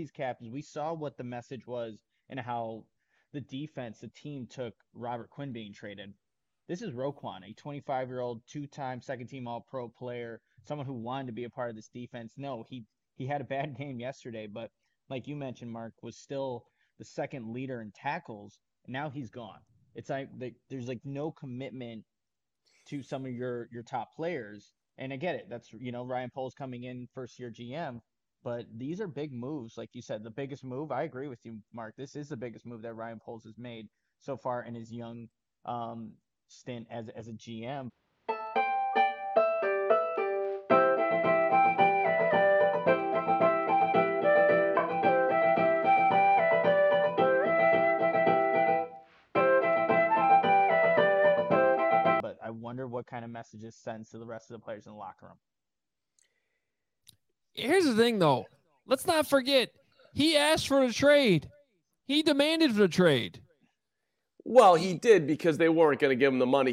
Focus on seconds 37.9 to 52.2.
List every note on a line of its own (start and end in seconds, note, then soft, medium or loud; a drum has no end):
38.29 38.53 E5 medium
38.29 38.55 A5 medium
38.56 38.93 C5 medium
38.56 38.95 G5 medium
38.96 39.33 D5 medium
38.96 39.37 G5 medium
39.36 39.61 C5 soft
39.36 39.61 E5 medium
39.62 39.88 G4 medium
39.62 39.91 D5 medium
39.90 40.15 B4 soft
39.90 40.15 E5 medium
40.17 40.55 G4 soft
40.17 40.55 D5 soft
40.70 40.97 E4 medium
40.70 40.97 G4 medium
40.70 40.97 C5 medium
40.70 40.96 C5 medium
40.70 40.95 E5 medium
40.70 40.97 G5 medium
40.70 bombo low medium
40.97 41.11 E4 medium
40.97 41.10 C5 soft
40.97 41.11 E5 soft
40.97 41.23 E5 medium
40.97 41.10 G5 soft
41.11 41.23 E4 soft
41.11 41.23 C5 soft
41.11 41.24 G5 soft
41.11 bombo low soft
41.23 41.50 E4 medium
41.23 41.51 G4 medium
41.23 41.50 C5 medium
41.23 41.49 E5 medium
41.23 41.50 E5 medium
41.23 41.51 G5 medium
41.23 bombo low medium
41.50 41.65 E4 soft
41.50 41.64 C5 soft
41.50 41.64 E5 soft
41.50 41.76 G5 medium
41.50 41.63 G5 medium
41.50 bombo low medium
41.64 41.78 E4 soft
41.64 41.78 C5 soft
41.64 41.77 G5 soft
41.64 bombo low medium
41.78 42.05 G4 medium
41.78 42.04 B4 medium
41.78 42.05 D5 medium
41.78 42.06 G5 medium
41.78 42.04 G5 medium
41.78 42.05 B5 medium
41.78 bombo low medium
42.05 42.19 B4 soft
42.05 42.19 D5 medium
42.05 42.33 E5 medium
42.05 42.19 G5 soft
42.05 42.18 B5 medium
42.05 bombo low soft
42.19 42.32 B4 soft
42.19 42.32 D5 soft
42.19 42.33 B5 soft
42.19 bombo low soft
42.31 42.60 G4 medium
42.31 42.59 B4 medium
42.31 42.73 D5 medium
42.31 42.59 D5 medium
42.31 42.59 G5 medium
42.31 42.60 B5 medium
42.31 bombo low medium
42.60 42.73 B4 medium
42.60 42.73 D5 soft
42.60 42.73 G5 soft
42.60 42.72 B5 medium
42.60 bombo low soft
42.73 42.87 B4 soft
42.73 42.87 D5 soft
42.73 42.86 B5 soft
42.73 bombo low soft
42.86 43.13 E4 medium
42.86 43.14 G4 medium
42.86 42.92 C5 medium
42.86 43.14 C5 medium
42.86 43.13 E5 medium
42.86 43.14 G5 medium
42.86 bombo low medium
43.12 43.28 E4 soft
43.12 43.27 C5 medium
43.12 43.19 E5 medium
43.12 43.27 E5 soft
43.12 43.26 G5 soft
43.12 bombo low soft
43.27 43.40 E4 soft
43.27 43.40 C5 soft
43.27 43.40 G5 soft
43.27 bombo low soft
43.40 43.67 E4 medium
43.40 43.68 G4 medium
43.40 43.67 C5 medium
43.40 43.66 E5 medium
43.40 43.70 E5 medium
43.40 43.68 G5 medium
43.40 bombo low medium
43.67 43.81 E4 medium
43.67 43.80 C5 medium
43.67 43.81 E5 soft
43.67 43.80 G5 medium
43.67 43.73 A5 medium
43.67 bombo low soft
43.72 43.94 G5 medium
43.81 43.92 E4 soft
43.81 43.94 C5 soft
43.81 43.94 G5 soft
43.81 bombo low soft
43.94 44.21 E4 medium
43.94 44.21 G4 medium
43.94 44.21 B4 medium
43.94 44.20 E5 medium
43.94 44.21 G5 medium
43.94 bombo low medium
44.21 44.35 E4 soft
44.21 44.35 B4 soft
44.21 44.73 D5 medium
44.21 44.35 E5 soft
44.21 44.34 G5 soft
44.21 bombo low soft
44.35 44.48 E4 soft
44.35 44.48 B4 soft
44.35 44.48 G5 medium
44.35 bombo low soft
44.49 44.74 E4 medium
44.49 44.76 G4 medium
44.49 44.74 B4 medium
44.49 44.73 E5 medium
44.49 44.75 G5 medium
44.49 bombo low medium
44.75 44.89 E4 medium
44.75 44.88 B4 soft
44.75 44.89 E5 soft
44.75 44.87 G5 soft
44.75 bombo rim soft
44.75 bombo low soft
44.89 45.02 E4 soft
44.89 45.03 B4 soft
44.89 45.02 G5 soft
44.89 bombo low medium
45.03 45.28 E4 medium
45.03 45.30 G4 medium
45.03 45.29 C5 medium
45.03 45.10 D5 medium
45.03 45.28 E5 medium
45.03 45.29 G5 medium
45.03 bombo low medium
45.09 45.33 C5 medium
45.29 45.42 E4 soft
45.29 45.42 C5 medium
45.29 45.43 E5 soft
45.29 45.57 E5 medium
45.29 45.40 G5 medium
45.29 bombo low soft
45.42 45.55 E4 soft
45.42 45.55 C5 soft
45.42 45.56 G5 soft
45.42 bombo low soft
45.56 45.83 E4 medium
45.56 45.84 G4 medium
45.56 45.83 C5 medium
45.56 45.82 E5 medium
45.56 45.83 E5 medium
45.56 45.83 G5 medium
45.56 bombo low medium
45.83 45.97 E4 soft
45.83 45.96 C5 medium
45.83 45.97 E5 soft
45.83 45.95 G5 medium
45.83 46.10 G5 medium
45.83 bombo low soft
45.96 46.11 E4 soft
45.96 46.11 C5 soft
45.96 46.10 G5 soft
45.96 bombo low medium
46.10 46.38 G4 medium
46.10 46.36 B4 medium
46.10 46.37 D5 medium
46.10 46.36 G5 medium
46.10 46.40 G5 medium
46.10 46.37 B5 medium
46.10 bombo low medium
46.37 46.51 B4 medium
46.37 46.50 D5 soft
46.37 46.65 E5 medium
46.37 46.51 G5 medium
46.37 46.50 B5 medium
46.37 bombo low soft
46.51 46.63 B4 soft
46.51 46.63 D5 soft
46.51 46.64 B5 soft
46.51 bombo low medium
46.64 46.91 G4 medium
46.64 46.90 B4 medium
46.64 46.90 D5 medium
46.64 47.03 D5 medium
46.64 46.90 G5 medium
46.64 46.91 B5 medium
46.64 bombo low medium
46.91 47.04 B4 soft
46.91 47.03 D5 medium
46.91 47.05 G5 medium
46.91 47.03 B5 medium
46.91 bombo low medium
47.04 47.18 B4 soft
47.04 47.18 D5 soft
47.04 47.18 B5 medium
47.04 bombo low soft
47.17 47.44 E4 medium
47.17 47.45 G4 medium
47.17 47.45 C5 medium
47.17 47.46 C5 medium
47.17 47.43 E5 medium
47.17 47.45 G5 medium
47.17 bombo low medium
47.44 47.59 E4 soft
47.44 47.58 C5 soft
47.44 47.59 E5 soft
47.44 48.00 E5 medium
47.44 47.58 G5 soft
47.44 bombo low medium
47.59 47.72 E4 soft
47.59 47.72 C5 soft
47.59 47.72 G5 soft
47.59 bombo low soft
47.72 47.98 E4 medium
47.72 48.00 G4 medium
47.72 47.99 C5 medium
47.72 47.98 E5 medium
47.72 47.99 G5 medium
47.72 bombo low medium
47.99 48.13 E4 soft
47.99 48.13 C5 soft
47.99 48.13 E5 soft
47.99 48.13 E5 medium
47.99 48.12 G5 medium
47.99 bombo low soft
48.13 48.25 E4 soft
48.13 48.26 C5 soft
48.13 48.77 E5 medium
48.13 48.26 G5 soft
48.13 bombo low medium
48.26 48.53 E4 medium
48.26 48.54 G4 medium
48.26 48.53 B4 medium
48.26 48.52 E5 medium
48.26 48.54 G5 medium
48.26 bombo low medium
48.53 48.67 E4 soft
48.53 48.67 B4 soft
48.53 48.67 E5 soft
48.53 48.65 G5 medium
48.53 bombo low medium
48.67 48.81 E4 soft
48.67 48.81 B4 soft
48.67 48.81 G5 soft
48.67 bombo low soft
49.35 49.61 E4 medium
49.35 49.62 G4 medium
49.35 49.61 C5 medium
49.35 49.41 D5 medium
49.35 49.60 E5 medium
49.35 49.62 G5 medium
49.35 bombo low medium
49.40 49.61 C5 medium
49.61 49.76 E4 medium
49.61 49.76 C5 medium
49.61 49.75 E5 soft
49.61 49.87 E5 medium
49.61 49.75 G5 soft
49.61 bombo low soft
49.76 49.88 E4 soft
49.76 49.88 C5 soft
49.76 49.89 G5 soft
49.76 bombo low soft
49.89 50.15 E4 medium
49.89 50.16 G4 medium
49.89 50.15 C5 medium
49.89 50.15 E5 medium
49.89 50.08 E5 medium
49.89 50.16 G5 medium
49.89 bombo low medium
50.10 50.17 A5 medium
50.16 50.30 E4 soft
50.16 50.29 C5 medium
50.16 50.30 E5 soft
50.16 50.28 G5 medium
50.16 50.22 A5 medium
50.16 bombo low soft
50.21 50.42 G5 medium
50.30 50.43 E4 soft
50.30 50.42 C5 soft
50.30 50.42 G5 soft
50.30 bombo low soft
50.43 50.70 G4 medium
50.43 50.69 B4 medium
50.43 50.69 D5 medium
50.43 50.71 G5 medium
50.43 50.68 G5 medium
50.43 50.70 B5 medium
50.43 bombo low medium
50.69 50.83 B4 medium
50.69 50.83 D5 medium
50.69 50.99 E5 medium
50.69 50.84 G5 soft
50.69 50.82 B5 medium
50.69 bombo low soft
50.83 50.96 B4 soft
50.83 50.97 D5 soft
50.83 50.97 B5 soft
50.83 bombo low soft
50.97 51.24 G4 medium
50.97 51.23 B4 medium
50.97 51.38 D5 medium
50.97 51.23 D5 medium
50.97 51.23 G5 medium
50.97 51.24 B5 medium
50.97 bombo low medium
51.24 51.38 B4 medium
51.24 51.37 D5 medium
51.24 51.38 G5 soft
51.24 51.36 B5 medium
51.24 bombo low medium
51.37 51.51 B4 soft
51.37 51.51 D5 soft
51.37 51.51 B5 medium
51.37 bombo low medium
51.50 51.77 E4 medium
51.50 51.78 G4 medium
51.50 51.78 C5 medium
51.50 51.56 D5 medium
51.50 51.76 E5 medium
51.50 51.78 G5 medium
51.50 bombo low medium
51.55 51.76 C5 medium
51.77 51.91 E4 medium
51.77 51.91 C5 medium
51.77 51.92 E5 soft
51.77 52.03 E5 medium
51.77 51.90 G5 medium
51.91 52.04 E4 soft
51.91 52.04 C5 soft
51.91 52.05 G5 soft
51.91 bombo low soft
52.05 52.20 E4 medium
52.05 52.20 G4 medium
52.05 52.20 C5 medium
52.05 52.20 E5 medium
52.05 52.20 G5 medium
52.05 bombo low medium